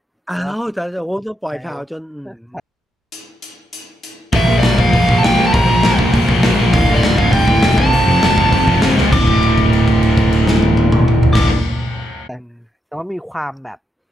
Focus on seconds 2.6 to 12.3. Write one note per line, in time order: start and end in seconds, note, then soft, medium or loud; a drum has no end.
3.12 closed hi-hat medium
3.42 closed hi-hat soft
3.73 closed hi-hat medium
4.03 closed hi-hat medium
4.32 4.45 A#1 medium
4.32 4.48 A#2 medium
4.32 4.48 F3 medium
4.32 4.47 A#3 medium
4.32 4.58 E5 medium
4.32 kick loud
4.32 open hi-hat medium
4.47 4.60 A#1 medium
4.47 4.63 A#2 medium
4.47 4.63 F3 medium
4.47 4.63 A#3 medium
4.59 4.74 A#1 medium
4.59 4.79 D5 medium
4.63 4.78 A#2 medium
4.63 4.78 F3 medium
4.63 4.77 A#3 medium
4.63 snare medium
4.63 open hi-hat medium
4.78 4.90 A#1 medium
4.78 4.91 A#2 medium
4.78 4.92 F3 medium
4.78 4.92 A#3 medium
4.78 5.18 F5 medium
4.78 kick medium
4.92 5.05 A#1 medium
4.92 5.08 A#2 medium
4.92 5.08 F3 medium
4.92 5.06 A#3 loud
4.92 kick medium
4.92 open hi-hat medium
5.08 5.20 A#1 medium
5.08 5.21 A#2 medium
5.08 5.22 F3 medium
5.08 5.22 A#3 medium
5.08 kick medium
5.18 5.37 A#2 medium
5.18 5.23 A5 medium
5.23 5.35 A#1 medium
5.23 5.37 F3 medium
5.23 5.36 A#3 medium
5.23 5.46 G5 medium
5.23 snare loud
5.23 open hi-hat medium
5.37 5.50 A#1 medium
5.37 5.52 A#2 medium
5.37 5.53 F3 medium
5.37 5.53 A#3 medium
5.47 5.53 A5 medium
5.53 5.66 A#1 medium
5.53 5.67 A#2 medium
5.53 5.68 F3 medium
5.53 5.67 A#3 medium
5.53 5.98 A#5 medium
5.53 kick loud
5.53 open hi-hat medium
5.68 5.81 A#1 medium
5.68 5.81 A#2 medium
5.68 5.82 F3 medium
5.68 5.82 A#3 medium
5.82 5.96 A#1 medium
5.82 5.98 A#2 medium
5.82 5.99 F3 medium
5.82 5.97 A#3 medium
5.82 snare loud
5.82 open hi-hat medium
5.98 6.10 A#1 medium
5.98 6.12 A#2 medium
5.98 6.13 F3 medium
5.98 6.13 A#3 medium
5.98 kick medium
6.13 6.25 A#1 medium
6.13 6.27 A#2 loud
6.13 6.28 F3 medium
6.13 6.27 A#3 loud
6.13 kick medium
6.13 open hi-hat medium
6.28 6.40 A#1 medium
6.28 6.42 A#2 medium
6.28 6.43 F3 medium
6.28 6.43 A#3 medium
6.28 kick medium
6.43 6.56 A#1 medium
6.43 6.58 A#2 medium
6.43 6.58 F3 medium
6.43 6.57 A#3 medium
6.43 snare loud
6.43 open hi-hat soft
6.58 6.71 A#1 medium
6.58 6.73 A#2 medium
6.58 6.74 F3 medium
6.58 6.73 A#3 loud
6.73 6.85 D1 medium
6.73 6.89 D2 medium
6.73 6.88 A2 medium
6.73 6.88 D3 loud
6.73 6.95 F5 medium
6.73 kick loud
6.73 open hi-hat medium
6.89 7.01 D1 medium
6.89 7.02 D2 medium
6.89 7.03 A2 medium
6.89 7.03 D3 medium
6.95 7.18 D5 medium
7.03 7.16 D1 medium
7.03 7.17 D2 medium
7.03 7.17 A2 medium
7.03 7.16 D3 medium
7.03 snare medium
7.03 open hi-hat medium
7.18 7.30 D1 medium
7.18 7.32 D2 medium
7.18 7.32 A2 medium
7.18 7.33 D3 medium
7.18 7.31 F5 medium
7.18 kick medium
7.31 7.45 D1 medium
7.31 7.46 D2 medium
7.31 7.46 A2 loud
7.31 7.46 D3 loud
7.31 7.79 G5 loud
7.31 kick medium
7.31 open hi-hat medium
7.47 7.59 D1 medium
7.47 7.61 D2 medium
7.47 7.62 A2 medium
7.47 7.62 D3 medium
7.47 kick medium
7.62 7.74 E1 medium
7.62 7.77 D2 medium
7.62 7.77 A2 medium
7.62 7.78 D3 medium
7.62 snare loud
7.62 open hi-hat medium
7.77 7.89 F1 medium
7.77 7.91 F2 medium
7.77 7.91 C3 medium
7.77 7.90 F3 loud
7.77 8.78 A5 medium
7.77 kick medium
7.92 8.04 F1 medium
7.92 8.05 F2 medium
7.92 8.06 C3 medium
7.92 8.06 F3 medium
7.92 open hi-hat medium
8.06 8.18 F1 medium
8.06 8.22 F2 medium
8.06 8.21 C3 medium
8.06 8.20 F3 medium
8.22 8.34 F1 medium
8.22 8.35 F2 medium
8.22 8.36 C3 medium
8.22 8.36 F3 medium
8.22 snare loud
8.22 open hi-hat medium
8.36 8.49 F1 medium
8.36 8.51 F2 medium
8.36 8.50 C3 medium
8.36 8.50 F3 medium
8.36 kick medium
8.51 8.64 F1 medium
8.51 8.66 F2 medium
8.51 8.66 C3 loud
8.51 8.66 F3 medium
8.51 kick medium
8.51 open hi-hat medium
8.67 8.79 F1 medium
8.67 8.82 F2 medium
8.67 8.82 C3 medium
8.67 8.81 F3 medium
8.67 kick medium
8.82 8.94 F1 medium
8.82 8.96 F2 medium
8.82 8.96 C3 medium
8.82 8.97 F3 medium
8.82 snare loud
8.82 open hi-hat soft
8.97 9.10 C#2 medium
8.97 9.11 F2 medium
8.97 9.12 C3 medium
8.97 9.12 F3 medium
8.97 snare medium
9.11 11.27 D1 medium
9.11 11.33 D2 medium
9.11 11.35 A2 medium
9.11 11.37 D3 loud
9.11 11.27 D6 medium
9.11 kick loud
9.11 crash medium
9.27 kick medium
9.27 crash soft
9.43 crash soft
9.58 kick medium
9.58 crash soft
9.73 crash soft
9.88 kick medium
9.88 crash soft
10.03 crash soft
10.17 kick medium
10.17 crash medium
10.33 crash soft
10.47 snare medium
10.62 high tom medium
10.77 high tom medium
10.92 mid tom medium
11.08 mid tom medium
11.23 floor tom medium
11.33 11.48 D1 medium
11.33 11.48 D2 medium
11.33 11.49 A2 medium
11.33 11.47 D6 medium
11.33 kick loud
11.33 snare medium
11.33 crash medium
11.37 11.50 D3 loud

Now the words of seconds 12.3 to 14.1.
แต่ว่ามีความแบบ